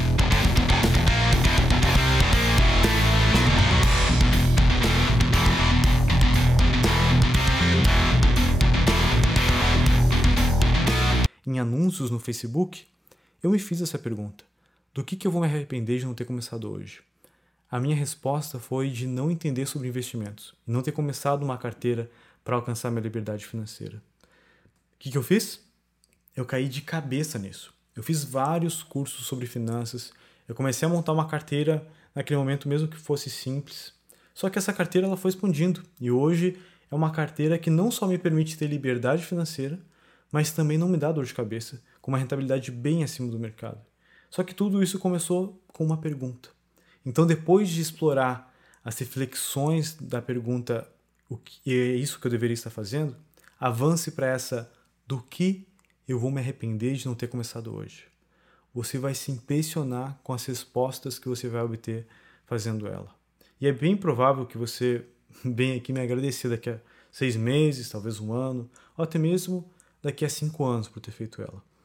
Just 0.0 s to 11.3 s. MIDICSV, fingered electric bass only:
0, 0, Header, 1, 2, 480
1, 0, Start_track
1, 0, Tempo, 502513
1, 1744, Time_signature, 4, 2, 24, 8
1, 10756, End_track
2, 0, Start_track
2, 0, Title_t, "Fingered electric bass"
2, 0, Program_c, 0, 33
2, 0, Note_on_c, 0, 28, 74
2, 169, Note_off_c, 0, 28, 0
2, 191, Note_on_c, 0, 28, 79
2, 300, Note_off_c, 0, 28, 0
2, 308, Note_on_c, 0, 31, 92
2, 419, Note_off_c, 0, 31, 0
2, 429, Note_on_c, 0, 28, 73
2, 539, Note_off_c, 0, 28, 0
2, 548, Note_on_c, 0, 28, 77
2, 658, Note_off_c, 0, 28, 0
2, 669, Note_on_c, 0, 29, 91
2, 779, Note_off_c, 0, 29, 0
2, 790, Note_on_c, 0, 28, 81
2, 899, Note_off_c, 0, 28, 0
2, 911, Note_on_c, 0, 28, 90
2, 1020, Note_off_c, 0, 28, 0
2, 1030, Note_on_c, 0, 34, 105
2, 1251, Note_off_c, 0, 34, 0
2, 1271, Note_on_c, 0, 28, 85
2, 1380, Note_off_c, 0, 28, 0
2, 1389, Note_on_c, 0, 28, 76
2, 1499, Note_off_c, 0, 28, 0
2, 1508, Note_on_c, 0, 28, 76
2, 1618, Note_off_c, 0, 28, 0
2, 1630, Note_on_c, 0, 28, 83
2, 1739, Note_off_c, 0, 28, 0
2, 1749, Note_on_c, 0, 29, 93
2, 1859, Note_off_c, 0, 29, 0
2, 1863, Note_on_c, 0, 36, 93
2, 2087, Note_off_c, 0, 36, 0
2, 2106, Note_on_c, 0, 28, 83
2, 2217, Note_off_c, 0, 28, 0
2, 2226, Note_on_c, 0, 34, 90
2, 2448, Note_off_c, 0, 34, 0
2, 2470, Note_on_c, 0, 28, 90
2, 2690, Note_off_c, 0, 28, 0
2, 2702, Note_on_c, 0, 33, 101
2, 3149, Note_off_c, 0, 33, 0
2, 3190, Note_on_c, 0, 35, 93
2, 3298, Note_off_c, 0, 35, 0
2, 3305, Note_on_c, 0, 28, 84
2, 3416, Note_off_c, 0, 28, 0
2, 3427, Note_on_c, 0, 34, 85
2, 3536, Note_off_c, 0, 34, 0
2, 3541, Note_on_c, 0, 35, 101
2, 3653, Note_off_c, 0, 35, 0
2, 3663, Note_on_c, 0, 28, 78
2, 3836, Note_off_c, 0, 28, 0
2, 3910, Note_on_c, 0, 35, 88
2, 4081, Note_off_c, 0, 35, 0
2, 4148, Note_on_c, 0, 28, 84
2, 4319, Note_off_c, 0, 28, 0
2, 4377, Note_on_c, 0, 28, 85
2, 4552, Note_off_c, 0, 28, 0
2, 4618, Note_on_c, 0, 28, 87
2, 4793, Note_off_c, 0, 28, 0
2, 4862, Note_on_c, 0, 33, 83
2, 5036, Note_off_c, 0, 33, 0
2, 5098, Note_on_c, 0, 28, 94
2, 5273, Note_off_c, 0, 28, 0
2, 5336, Note_on_c, 0, 28, 80
2, 5511, Note_off_c, 0, 28, 0
2, 5578, Note_on_c, 0, 28, 91
2, 5753, Note_off_c, 0, 28, 0
2, 5813, Note_on_c, 0, 28, 96
2, 5990, Note_off_c, 0, 28, 0
2, 6050, Note_on_c, 0, 28, 91
2, 6401, Note_off_c, 0, 28, 0
2, 6540, Note_on_c, 0, 28, 93
2, 6888, Note_off_c, 0, 28, 0
2, 7017, Note_on_c, 0, 36, 90
2, 7193, Note_off_c, 0, 36, 0
2, 7261, Note_on_c, 0, 41, 87
2, 7435, Note_off_c, 0, 41, 0
2, 7498, Note_on_c, 0, 28, 86
2, 7673, Note_off_c, 0, 28, 0
2, 7754, Note_on_c, 0, 35, 91
2, 7923, Note_off_c, 0, 35, 0
2, 7989, Note_on_c, 0, 28, 81
2, 8161, Note_off_c, 0, 28, 0
2, 8227, Note_on_c, 0, 28, 84
2, 8399, Note_off_c, 0, 28, 0
2, 8465, Note_on_c, 0, 28, 86
2, 8638, Note_off_c, 0, 28, 0
2, 8712, Note_on_c, 0, 33, 86
2, 8883, Note_off_c, 0, 33, 0
2, 8948, Note_on_c, 0, 28, 79
2, 9120, Note_off_c, 0, 28, 0
2, 9184, Note_on_c, 0, 28, 81
2, 9357, Note_off_c, 0, 28, 0
2, 9427, Note_on_c, 0, 28, 85
2, 9599, Note_off_c, 0, 28, 0
2, 9666, Note_on_c, 0, 28, 87
2, 9839, Note_off_c, 0, 28, 0
2, 9907, Note_on_c, 0, 28, 85
2, 10253, Note_off_c, 0, 28, 0
2, 10383, Note_on_c, 0, 35, 93
2, 10731, Note_off_c, 0, 35, 0
2, 10756, End_track
0, 0, End_of_file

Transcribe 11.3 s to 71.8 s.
em anúncios no Facebook, eu me fiz essa pergunta: do que, que eu vou me arrepender de não ter começado hoje? A minha resposta foi de não entender sobre investimentos não ter começado uma carteira para alcançar minha liberdade financeira. O que, que eu fiz? Eu caí de cabeça nisso. Eu fiz vários cursos sobre finanças. Eu comecei a montar uma carteira naquele momento, mesmo que fosse simples. Só que essa carteira ela foi expandindo e hoje é uma carteira que não só me permite ter liberdade financeira, mas também não me dá dor de cabeça, com uma rentabilidade bem acima do mercado. Só que tudo isso começou com uma pergunta. Então, depois de explorar as reflexões da pergunta o que é isso que eu deveria estar fazendo, avance para essa do que eu vou me arrepender de não ter começado hoje. Você vai se impressionar com as respostas que você vai obter fazendo ela. E é bem provável que você venha aqui me agradecer daqui a seis meses, talvez um ano, ou até mesmo daqui a cinco anos por ter feito ela.